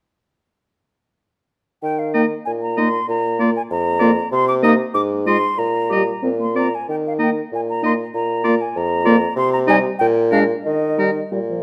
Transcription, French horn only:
2.14 2.25 A#3 medium
2.77 2.88 A#3 medium
3.39 3.50 A#3 medium
4.01 4.12 A#3 medium
4.63 4.74 A#3 medium
5.26 5.37 G#3 medium
5.91 6.02 G3 medium
6.22 6.30 C4 medium
6.39 6.47 A#3 soft
6.55 6.70 C4 medium
7.19 7.30 A#3 medium
7.83 7.94 A#3 medium
8.45 8.55 A#3 medium
9.06 9.17 A#3 medium
9.69 9.79 G3 medium
10.32 10.43 G#3 medium
10.98 11.10 G3 medium
11.32 11.39 G3 medium
11.50 11.63 F3 medium

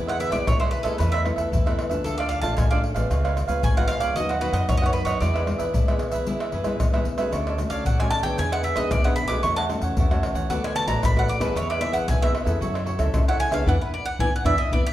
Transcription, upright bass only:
0.00 0.28 E2 loud
0.32 0.44 B1 loud
0.47 0.81 B1 medium
0.84 0.97 B1 medium
1.00 1.33 E2 loud
1.37 1.49 E2 medium
1.52 1.75 E2 medium
1.90 2.02 E2 medium
2.04 2.38 D2 loud
2.43 2.55 A1 medium
2.57 2.91 A1 medium
2.95 3.07 A1 medium
3.10 3.44 C#2 loud
3.48 3.60 C#2 medium
3.63 3.86 G#1 medium
4.00 4.13 D2 medium
4.15 4.49 D#2 medium
4.53 4.65 F#2 loud
4.69 5.02 F#2 loud
5.06 5.18 F#2 medium
5.21 5.55 E2 loud
5.60 5.72 E2 medium
5.75 5.97 B1 medium
6.12 6.47 E3 medium
6.53 6.77 F#2 medium
6.80 7.04 E2 medium
7.06 7.30 D2 medium
7.33 7.66 D2 loud
7.70 7.82 D2 medium
7.85 8.08 A1 loud
8.22 8.35 D3 medium
8.38 8.72 E2 loud
8.76 8.88 B1 medium
8.91 9.25 B1 medium
9.29 9.41 B1 medium
9.44 9.78 E2 medium
9.82 9.94 E2 medium
9.97 10.19 E2 medium
10.34 10.46 E3 medium
10.50 10.83 D2 medium
10.87 10.99 A1 medium
11.02 11.36 A1 loud
11.40 11.52 D#2 medium
11.56 11.89 E2 loud
11.93 12.05 E2 medium
12.08 12.30 B1 loud
12.46 12.58 E2 medium
12.61 12.95 F#2 medium
12.99 13.11 C#2 loud
13.14 13.47 C#2 loud
13.51 13.63 C#2 medium
13.67 13.76 E2 loud
14.19 14.29 E2 loud
14.44 14.55 E2 loud
14.71 14.82 E2 loud

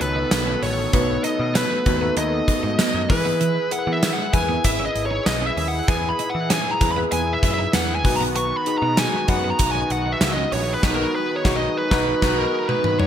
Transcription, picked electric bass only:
0.01 0.24 C#2 loud
0.32 0.55 B1 loud
0.63 0.86 A1 loud
0.94 1.17 B1 loud
1.40 1.63 B2 loud
1.86 2.09 D#2 medium
2.17 2.40 D#2 loud
2.48 muted picked electric bass stroke soft
2.64 2.75 G#2 medium
2.79 muted picked electric bass stroke soft
2.94 3.06 F#2 medium
3.10 3.56 E3 loud
3.87 4.10 E3 loud
4.34 4.57 E2 medium
4.65 4.88 G#1 loud
4.95 5.19 G#1 medium
5.26 5.49 B1 loud
5.57 5.80 D#2 loud
5.88 6.11 E2 loud
6.35 6.58 E3 loud
6.81 7.04 E2 loud
7.12 7.35 E2 loud
7.43 7.66 F#2 medium
7.74 8.05 E2 medium
8.05 8.51 B1 loud
8.82 9.05 B2 loud
9.29 9.52 F#2 medium
9.60 9.83 B1 loud
9.90 10.14 B1 medium
10.21 10.45 C#2 loud
10.52 10.75 A#1 loud
10.83 11.04 B1 loud
11.45 11.66 B1 loud
11.91 12.12 B1 loud
12.22 12.43 B1 loud

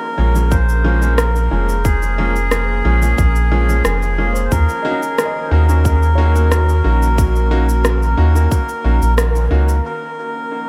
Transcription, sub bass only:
0.18 1.49 A#1 loud
1.52 2.82 F1 medium
2.85 3.14 A#1 loud
3.18 3.82 A#1 loud
3.85 4.49 F1 medium
4.52 4.67 D#2 loud
5.51 6.82 D#2 loud
6.85 8.15 A#1 medium
8.18 8.48 D#2 loud
8.85 9.00 A#1 loud
9.02 9.48 A#1 medium
9.51 9.81 C#2 medium

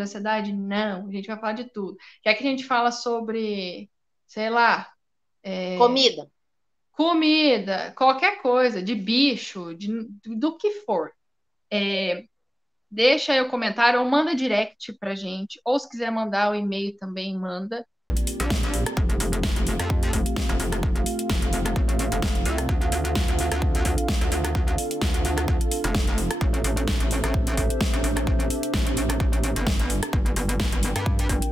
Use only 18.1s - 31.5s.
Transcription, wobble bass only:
18.40 18.84 A#1 medium
18.97 19.18 F1 loud
19.20 19.54 F1 loud
19.56 19.77 F1 loud
19.80 20.12 F2 loud
20.13 20.24 F1 loud
20.49 20.58 F1 loud
20.60 21.05 F1 loud
21.30 21.74 F1 medium
21.76 22.10 A1 medium
22.12 22.21 F1 medium
22.22 22.44 F1 loud
22.46 22.67 C2 loud
22.69 22.91 D2 loud
22.92 23.26 D2 loud
23.28 23.50 D2 loud
23.52 23.84 D2 medium
23.85 23.96 D2 loud
24.21 24.30 D2 loud
24.32 24.77 D2 loud
25.02 25.46 D2 medium
25.48 25.59 D2 medium
25.84 26.29 F1 medium
26.41 26.63 A1 loud
26.64 26.98 A1 loud
27.00 27.22 A1 loud
27.24 27.56 A1 loud
27.57 27.68 A1 loud
27.93 28.02 A1 loud
28.04 28.49 A1 loud
28.74 29.18 A1 medium
29.20 29.54 A1 loud
29.56 30.01 G1 loud
30.13 30.35 G1 loud
30.36 30.70 G1 loud
30.72 30.94 G1 loud
30.96 31.28 G2 loud
31.29 31.40 G1 loud

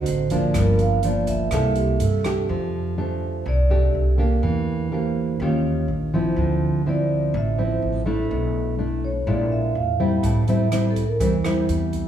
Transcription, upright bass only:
0.07 0.52 A1 medium
0.55 1.48 G1 medium
1.52 1.97 C2 loud
2.01 2.46 G2 medium
2.49 3.42 F2 medium
3.46 3.91 C2 loud
3.95 4.39 C2 medium
4.43 5.36 E2 medium
5.40 5.85 D#2 loud
5.88 6.33 A#1 medium
6.36 7.29 D2 medium
7.34 7.79 A1 loud
7.82 8.27 A1 medium
8.31 9.23 B1 medium
9.27 9.72 A#1 loud
9.75 10.20 F2 medium
10.23 11.16 A1 medium
11.20 11.66 E2 loud
11.69 12.07 E2 medium

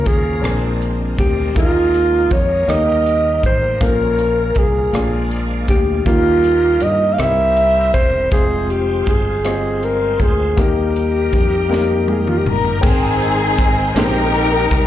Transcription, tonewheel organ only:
0.00 0.44 F3 soft
0.00 0.44 A#3 soft
0.00 0.44 C#4 soft
0.00 0.43 A#4 medium
0.44 1.55 G#3 medium
0.44 1.57 C4 soft
0.44 1.57 D4 soft
0.44 1.56 A#4 medium
1.56 2.69 G#3 soft
1.56 2.68 A#3 soft
1.56 2.68 D#4 soft
1.56 2.69 A#4 medium
2.69 3.81 G3 soft
2.69 3.79 A#3 soft
2.69 3.81 D#4 soft
2.69 2.75 G#4 soft
2.75 3.80 A#4 medium
3.80 4.91 F3 soft
3.80 4.91 A#3 soft
3.80 4.93 C#4 soft
3.80 4.94 A#4 soft
4.91 6.06 F3 soft
4.91 6.05 A#3 soft
4.91 6.06 D4 soft
4.91 4.99 G4 soft
4.99 6.09 G#3 medium
6.05 7.17 G3 soft
6.05 7.19 A#3 soft
6.05 7.19 D#4 soft
6.05 7.17 A#4 medium
7.18 8.31 G3 medium
7.18 8.31 C4 soft
7.18 8.31 E4 soft
7.18 8.31 A#4 medium
8.31 8.39 G3 soft
8.31 10.54 C4 soft
8.31 10.53 F4 soft
8.31 10.54 C5 medium
8.38 10.56 G#3 medium
10.57 12.79 G3 soft
10.57 12.79 A#3 soft
10.57 12.79 D#4 soft
10.57 10.64 A4 soft
10.64 12.82 A#4 medium
12.83 14.86 G#3 medium
12.83 14.86 C4 soft
12.83 14.86 A#4 medium
12.83 14.86 G5 soft

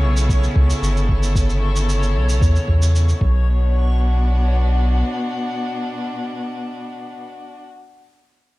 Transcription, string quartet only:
0.00 3.22 C#3 medium
0.00 3.21 B3 medium
0.00 3.21 E4 medium
0.00 3.21 A4 medium
3.21 7.18 B2 medium
3.29 7.26 B3 medium
3.63 7.60 D4 medium
3.72 7.68 F#4 medium

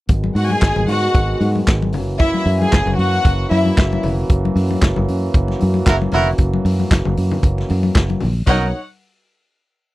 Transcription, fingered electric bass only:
0.09 0.29 G#1 medium
0.35 0.55 G#2 loud
0.62 0.73 G#1 medium
0.76 0.85 G#1 medium
0.88 1.07 G#2 medium
1.15 1.34 G#1 medium
1.41 1.60 G#2 loud
1.68 1.93 G#1 medium
1.93 2.32 F#1 medium
2.46 2.65 F#2 loud
2.73 2.84 F#1 medium
2.86 2.95 F#1 medium
2.98 3.18 F#2 medium
3.25 3.44 F#1 loud
3.51 3.70 F#2 loud
3.78 3.97 F#1 medium
4.04 4.23 F1 medium
4.30 4.49 F#1 medium
4.56 4.75 F#2 loud
4.82 4.93 F#1 medium
4.97 5.05 F#1 loud
5.09 5.28 F#2 medium
5.34 5.54 F#1 medium
5.62 5.81 F#2 loud
5.86 6.06 F#1 medium
6.13 6.32 F1 medium
6.39 6.58 F#1 medium
6.65 6.84 F#2 loud
6.91 7.02 F#1 medium
7.06 7.14 F#1 medium
7.18 7.37 F#2 loud
7.44 7.63 F#1 medium
7.70 7.89 F#2 loud
7.95 8.14 F#1 medium
8.23 8.42 A#1 medium
8.47 8.71 B1 medium

